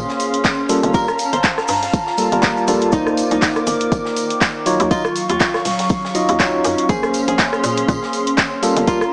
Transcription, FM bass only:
0.83 0.92 G1 loud
1.33 1.42 G1 medium
1.69 1.89 G2 medium
2.32 2.64 G1 loud
2.68 2.79 A#1 medium
2.93 3.27 C2 loud
3.31 3.40 C2 medium
3.67 3.87 G1 medium
3.92 4.03 G1 loud
4.80 4.89 D#2 loud
5.30 5.38 D#2 medium
5.66 5.86 D#1 medium
6.29 6.61 D#2 loud
6.65 6.76 F#2 medium
6.89 7.23 A#1 loud
7.28 7.37 A#1 medium
7.64 7.84 A#2 medium
7.88 8.00 A#2 loud
8.77 8.85 G1 loud

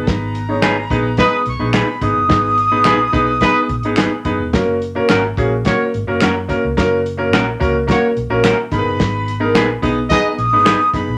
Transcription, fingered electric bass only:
0.07 0.87 G#1 medium
0.90 1.22 A#1 medium
1.47 1.57 B1 loud
1.60 1.81 A#1 medium
2.01 2.12 G#1 medium
2.17 2.30 F#1 medium
2.30 2.85 G#1 medium
2.85 3.07 A#1 medium
3.13 3.45 B1 medium
3.70 3.84 A#1 medium
3.84 4.05 G#1 medium
4.25 4.36 F#2 medium
4.40 4.50 E1 medium
4.53 4.95 F#1 medium
5.11 5.31 G#1 loud
5.37 5.69 A#1 medium
5.94 6.04 G#1 loud
6.08 6.18 F#1 medium
6.21 6.52 F#2 medium
6.64 6.74 C#2 medium
6.77 7.33 F#1 loud
7.33 7.54 A#1 loud
7.61 7.92 C#2 medium
8.17 8.27 B1 medium
8.30 8.51 A#1 medium
8.72 8.82 G#1 medium
8.85 8.96 F#1 medium
8.99 9.55 G#1 loud
9.55 9.76 A#1 loud
9.83 10.14 B1 medium
10.38 10.49 A#1 medium
10.93 11.04 F#2 medium
11.08 11.17 A#1 medium

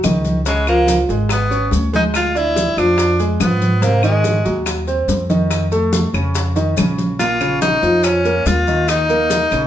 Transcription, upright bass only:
0.04 1.03 C#2 medium
1.09 1.68 G#1 medium
1.72 2.71 D2 medium
2.77 3.36 F2 medium
3.40 4.39 G#2 medium
4.45 5.05 D#2 medium
5.08 6.07 F2 medium
6.13 6.73 F2 medium
6.77 7.76 A#1 medium
7.83 8.42 F2 medium
8.46 9.45 D#2 medium
9.51 9.67 A#1 medium

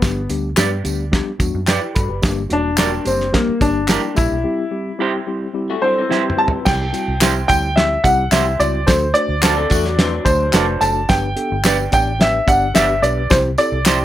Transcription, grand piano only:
0.00 0.26 B3 medium
2.53 3.09 D4 medium
3.07 3.35 C4 medium
3.34 3.63 A#3 medium
3.62 4.19 D4 medium
4.16 5.24 E4 medium
5.82 6.40 C5 medium
6.38 6.45 A5 medium
6.65 7.47 G5 medium
7.48 7.75 G5 loud
7.76 8.05 E5 loud
8.04 8.33 F#5 medium
8.32 8.61 E5 medium
8.60 8.89 D5 medium
8.87 9.16 C5 medium
9.14 10.29 D5 loud
10.25 10.83 C5 medium
10.81 11.10 A5 medium
11.09 11.92 G5 medium
11.94 12.22 G5 medium
12.21 12.47 E5 loud
12.48 12.77 F#5 medium
12.75 13.04 E5 loud
13.02 13.31 D5 medium
13.30 13.37 C5 medium
13.58 14.04 D5 loud

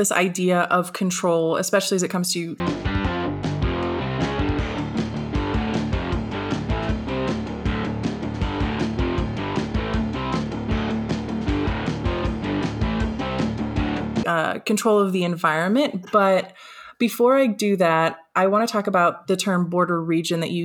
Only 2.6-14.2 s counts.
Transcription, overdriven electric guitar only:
2.67 2.82 G2 medium
2.67 2.82 D3 medium
2.86 3.04 G3 medium
2.86 3.05 D4 loud
2.86 3.05 G4 loud
3.04 3.23 F3 loud
3.04 3.24 C4 loud
3.04 3.24 F4 loud
3.23 3.39 G2 medium
3.23 3.39 D3 medium
3.44 3.59 G2 medium
3.44 3.59 D3 medium
3.62 3.99 F2 loud
3.62 3.98 C3 medium
3.62 4.01 F3 loud
3.99 4.19 C3 medium
3.99 4.18 G3 loud
3.99 4.19 C4 medium
4.19 4.38 C#3 medium
4.19 4.38 G#3 loud
4.19 4.39 C#4 loud
4.38 4.56 G2 medium
4.38 4.57 D3 medium
4.38 4.58 G3 loud
4.57 4.74 D2 medium
4.57 4.75 A2 medium
4.57 4.77 D3 loud
4.76 4.92 D2 medium
4.76 4.92 A2 medium
4.94 5.11 D2 medium
4.94 5.11 A2 medium
5.14 5.31 D2 medium
5.14 5.30 A2 medium
5.34 5.53 G2 loud
5.34 5.53 D3 loud
5.34 5.54 G3 loud
5.54 5.73 D2 medium
5.54 5.73 A2 loud
5.54 5.74 D3 loud
5.74 5.89 D2 medium
5.74 5.89 A2 medium
5.92 6.11 F2 medium
5.92 6.12 C3 medium
5.92 6.12 F3 loud
6.12 6.27 D2 medium
6.12 6.28 A2 medium
6.31 6.50 G2 medium
6.31 6.50 D3 medium
6.31 6.51 G3 medium
6.51 6.66 D2 medium
6.51 6.66 A2 medium
6.69 6.88 A2 medium
6.69 6.88 E3 loud
6.69 6.89 A3 loud
6.89 7.04 D2 medium
6.89 7.04 A2 medium
7.07 7.26 C3 medium
7.07 7.27 G3 loud
7.07 7.27 C4 loud
7.27 7.42 D2 medium
7.27 7.43 A2 medium
7.46 7.61 D2 medium
7.46 7.62 A2 medium
7.65 7.84 D2 loud
7.65 7.84 A2 medium
7.65 7.85 D3 loud
7.85 8.00 D2 medium
7.85 8.00 A2 medium
8.03 8.19 D2 medium
8.03 8.19 A2 medium
8.22 8.38 D2 medium
8.22 8.38 A2 medium
8.41 8.60 G2 medium
8.41 8.60 D3 loud
8.41 8.61 G3 loud
8.60 8.79 D2 medium
8.60 8.79 A2 loud
8.60 8.80 D3 loud
8.80 8.95 D2 medium
8.80 8.95 A2 medium
8.98 9.17 F2 medium
8.98 9.18 C3 medium
8.98 9.18 F3 medium
9.18 9.33 D2 medium
9.18 9.34 A2 medium
9.37 9.56 G2 medium
9.37 9.56 D3 medium
9.37 9.57 G3 medium
9.56 9.72 D2 medium
9.56 9.72 A2 medium
9.74 9.93 A2 medium
9.74 9.94 E3 loud
9.74 9.95 A3 loud
9.95 10.10 D2 medium
9.95 10.10 A2 medium
10.14 10.32 C3 medium
10.14 10.33 G3 medium
10.14 10.33 C4 loud
10.33 10.48 D2 medium
10.33 10.48 A2 medium
10.52 10.67 D2 medium
10.52 10.67 A2 medium
10.69 10.88 D2 loud
10.69 10.89 A2 medium
10.69 10.90 D3 loud
10.89 11.05 D2 medium
10.89 11.05 A2 medium
11.10 11.25 D2 medium
11.10 11.25 A2 medium
11.29 11.44 D2 medium
11.29 11.44 A2 medium
11.47 11.65 G2 loud
11.47 11.66 D3 loud
11.47 11.67 G3 loud
11.65 11.84 D2 medium
11.65 11.84 A2 medium
11.65 11.86 D3 medium
11.85 12.01 D2 medium
11.85 12.01 A2 medium
12.04 12.23 F2 medium
12.04 12.23 C3 medium
12.04 12.24 F3 loud
12.23 12.39 D2 medium
12.23 12.39 A2 medium
12.43 12.61 G2 medium
12.43 12.62 D3 medium
12.43 12.63 G3 medium
12.62 12.78 D2 medium
12.62 12.78 A2 medium
12.81 13.00 A2 medium
12.81 13.01 E3 medium
12.81 13.01 A3 medium
13.01 13.16 D2 medium
13.01 13.16 A2 medium
13.19 13.38 C3 medium
13.19 13.39 G3 medium
13.19 13.39 C4 medium
13.40 13.55 D2 medium
13.40 13.55 A2 medium
13.59 13.74 D2 medium
13.59 13.74 A2 medium
13.76 13.96 D2 loud
13.76 13.96 A2 loud
13.76 13.97 D3 loud
13.97 14.12 D2 medium
13.97 14.13 A2 medium
14.16 14.24 D2 medium
14.16 14.24 A2 medium

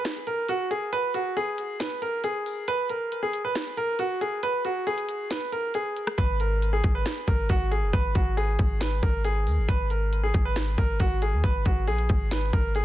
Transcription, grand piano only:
0.00 0.25 B4 medium
0.27 0.46 A#4 medium
0.49 0.67 F#4 medium
0.71 0.89 G#4 medium
0.93 1.11 B4 loud
1.14 1.33 F#4 medium
1.37 1.78 G#4 medium
1.80 1.99 B4 medium
2.02 2.21 A#4 medium
2.24 2.65 G#4 medium
2.68 2.86 B4 loud
2.90 3.21 A#4 medium
3.23 3.41 G#4 medium
3.45 3.75 B4 medium
3.77 3.96 A#4 medium
3.99 4.18 F#4 medium
4.21 4.40 G#4 medium
4.43 4.62 B4 loud
4.65 4.83 F#4 medium
4.87 5.28 G#4 medium
5.31 5.49 B4 medium
5.52 5.71 A#4 medium
5.75 6.16 G#4 medium
6.18 6.36 B4 loud
6.40 6.71 A#4 medium
6.73 6.91 G#4 medium
6.95 7.26 B4 medium
7.28 7.46 A#4 medium
7.50 7.68 F#4 medium
7.71 7.90 G#4 medium
7.93 8.12 B4 loud
8.15 8.34 F#4 medium
8.37 8.78 G#4 medium
8.80 8.99 B4 medium
9.03 9.21 A#4 medium
9.25 9.66 G#4 medium
9.69 9.87 B4 loud
9.91 10.21 A#4 medium
10.23 10.42 G#4 medium
10.45 10.76 B4 medium
10.78 10.97 A#4 medium
11.00 11.19 F#4 medium
11.22 11.40 G#4 medium
11.44 11.62 B4 loud
11.66 11.84 F#4 medium
11.88 12.29 G#4 medium
12.31 12.50 B4 medium
12.53 12.72 A#4 medium
12.75 12.84 G#4 medium

